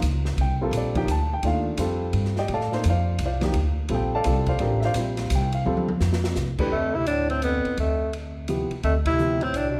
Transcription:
0.02 0.36 C#2 medium
0.02 hi-hat pedal medium
0.02 ride medium
0.25 snare medium
0.37 0.71 C2 medium
0.37 0.61 G5 medium
0.37 ride medium
0.61 0.94 G3 medium
0.61 0.94 C4 medium
0.61 0.94 F4 medium
0.61 0.95 A4 medium
0.61 0.73 A#4 medium
0.71 1.06 A#1 loud
0.71 hi-hat pedal medium
0.71 ride medium
0.77 0.97 D5 medium
0.95 1.07 F3 medium
0.95 1.07 A#3 medium
0.95 1.07 D#4 medium
0.95 1.07 G4 medium
0.95 1.09 G5 medium
0.95 kick medium
0.95 ride soft
1.07 1.42 D2 medium
1.07 hi-hat pedal medium
1.07 ride medium
1.11 1.32 A5 medium
1.33 1.44 G5 medium
1.43 1.77 D#2 medium
1.43 1.77 D#3 medium
1.43 1.78 A3 medium
1.43 1.78 D4 medium
1.43 1.78 F4 medium
1.43 ride medium
1.47 1.99 F5 medium
1.77 2.12 F2 medium
1.77 2.32 G3 medium
1.77 2.32 C4 medium
1.77 2.33 F4 medium
1.77 2.33 A4 medium
1.77 hi-hat pedal medium
1.77 ride medium
2.13 2.48 G2 medium
2.13 ride medium
2.25 snare soft
2.36 2.50 G4 medium
2.36 2.50 D5 medium
2.36 2.50 D#5 medium
2.36 2.50 G5 medium
2.36 snare soft
2.48 2.83 A2 medium
2.48 ride medium
2.54 2.72 A4 medium
2.54 2.84 D5 medium
2.54 2.84 F5 medium
2.54 2.84 A5 medium
2.61 snare soft
2.72 2.83 A#3 medium
2.72 2.83 D#4 medium
2.72 2.84 A4 medium
2.72 2.84 C5 medium
2.72 snare soft
2.84 3.18 F2 medium
2.84 hi-hat pedal medium
2.84 ride medium
2.89 3.20 F4 medium
2.89 3.20 C5 medium
2.89 3.20 D5 medium
2.89 3.20 F5 medium
3.19 3.53 C2 medium
3.19 hi-hat pedal medium
3.19 ride medium
3.25 3.45 F4 medium
3.25 3.45 C5 medium
3.25 3.45 D5 medium
3.25 3.45 F5 medium
3.41 3.53 F3 medium
3.41 3.54 A#3 medium
3.41 3.54 D#4 medium
3.41 3.54 G4 medium
3.41 snare medium
3.41 ride soft
3.54 3.89 D2 medium
3.54 ride medium
3.89 4.24 A#1 medium
3.89 4.23 G3 medium
3.89 4.23 C4 medium
3.89 4.24 F4 medium
3.89 4.14 A4 medium
3.89 ride medium
3.94 4.14 G4 medium
3.94 4.14 G5 medium
4.15 4.25 A4 medium
4.15 4.47 D5 medium
4.15 4.47 F5 medium
4.15 4.47 A5 loud
4.24 4.60 C2 medium
4.24 4.78 G3 medium
4.24 4.78 C4 medium
4.24 4.47 F4 medium
4.24 4.58 A4 medium
4.24 hi-hat pedal medium
4.24 ride medium
4.46 4.81 F4 medium
4.46 4.81 C5 medium
4.46 4.81 D5 medium
4.46 4.81 F5 medium
4.46 kick medium
4.46 ride soft
4.59 4.94 A1 medium
4.59 4.94 D4 medium
4.59 4.95 G4 medium
4.59 4.94 A4 medium
4.59 4.95 A#4 medium
4.59 ride medium
4.80 4.82 E5 medium
4.80 snare soft
4.85 4.92 F4 medium
4.85 4.92 C5 medium
4.85 4.92 D5 medium
4.85 4.92 F5 loud
4.94 5.29 A#1 loud
4.94 5.49 G3 medium
4.94 5.49 C4 medium
4.94 5.49 F4 medium
4.94 5.50 C5 medium
4.94 hi-hat pedal medium
4.94 ride medium
5.17 snare medium
5.17 ride medium
5.30 5.65 C2 medium
5.30 hi-hat pedal medium
5.30 ride medium
5.35 5.55 G5 medium
5.52 5.99 F5 medium
5.52 ride medium
5.65 6.00 D2 medium
5.65 5.86 G3 medium
5.65 5.87 C4 medium
5.65 5.87 F4 medium
5.65 5.87 A4 medium
5.65 mid tom medium
5.77 mid tom medium
5.88 mid tom medium
6.00 6.35 F2 loud
6.00 snare medium
6.00 hi-hat pedal medium
6.13 snare medium
6.24 snare medium
6.36 6.57 C2 loud
6.36 snare medium
6.36 hi-hat pedal medium
6.58 6.70 E3 medium
6.58 6.71 A3 medium
6.58 6.71 D4 medium
6.58 6.71 G4 medium
6.58 6.71 B4 medium
6.58 muted upright bass stroke soft
6.58 kick medium
6.58 crash medium
6.71 7.61 D2 medium
6.71 6.97 F2 medium
6.71 6.96 A3 medium
6.95 7.07 C3 medium
6.95 7.07 E4 medium
7.06 7.29 A2 medium
7.06 7.28 D4 medium
7.06 hi-hat pedal medium
7.06 ride medium
7.30 7.42 A2 medium
7.30 7.42 C4 medium
7.30 ride soft
7.42 7.75 F2 medium
7.42 7.76 B3 medium
7.42 hi-hat pedal medium
7.42 ride medium
7.65 muted upright bass stroke soft
7.65 ride soft
7.77 8.67 D2 medium
7.77 8.11 F2 medium
7.77 8.12 A3 medium
7.77 ride medium
8.13 ride medium
8.48 8.69 C3 medium
8.48 8.69 F3 medium
8.48 8.69 B3 medium
8.48 8.69 E4 soft
8.48 8.70 G4 medium
8.48 hi-hat pedal medium
8.48 ride medium
8.71 muted upright bass stroke soft
8.71 ride soft
8.83 9.50 D2 medium
8.83 8.95 F2 medium
8.83 8.94 A3 medium
8.83 ride medium
9.06 9.44 C3 medium
9.06 9.44 E4 loud
9.06 kick medium
9.06 ride medium
9.19 9.39 C3 medium
9.19 9.40 F3 medium
9.19 9.40 B3 medium
9.19 9.40 E4 medium
9.19 9.40 G4 medium
9.19 hi-hat pedal medium
9.41 9.55 A2 medium
9.41 9.58 C4 medium
9.41 ride soft
9.53 9.79 C2 medium
9.53 9.71 A2 medium
9.53 9.69 D4 medium
9.53 hi-hat pedal medium
9.53 ride medium
9.69 9.79 B2 medium
9.69 9.79 D4 medium

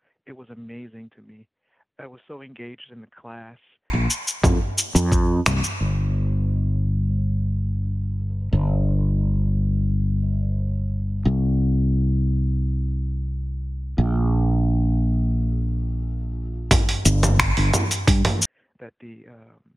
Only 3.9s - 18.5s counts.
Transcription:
3.93 4.06 A#1 loud
4.10 shaker medium
4.27 shaker soft
4.43 4.57 F2 medium
4.43 kick loud
4.43 mid tom medium
4.43 shaker soft
4.78 shaker medium
4.95 5.39 F2 loud
4.95 shaker soft
5.12 kick medium
5.12 shaker soft
5.46 5.59 C2 medium
5.46 finger snap medium
5.46 mid tom medium
5.46 shaker medium
5.64 shaker soft
5.80 8.50 G1 medium
8.53 11.22 G1 medium
11.25 13.95 C2 medium
13.98 16.68 A#1 medium
16.71 kick loud
16.71 mid tom medium
16.71 open hi-hat medium
16.71 shaker soft
16.89 open hi-hat soft
17.05 17.50 G1 loud
17.05 shaker medium
17.23 mid tom medium
17.23 shaker soft
17.39 finger snap loud
17.39 kick loud
17.39 open hi-hat medium
17.39 shaker soft
17.57 17.69 G1 loud
17.57 open hi-hat soft
17.74 mid tom medium
17.74 shaker medium
17.91 open hi-hat soft
17.91 shaker soft
18.07 18.21 G2 medium
18.07 kick loud
18.07 open hi-hat medium
18.07 shaker soft
18.25 mid tom medium
18.25 open hi-hat medium
18.42 shaker medium

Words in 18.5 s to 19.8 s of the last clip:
that the um,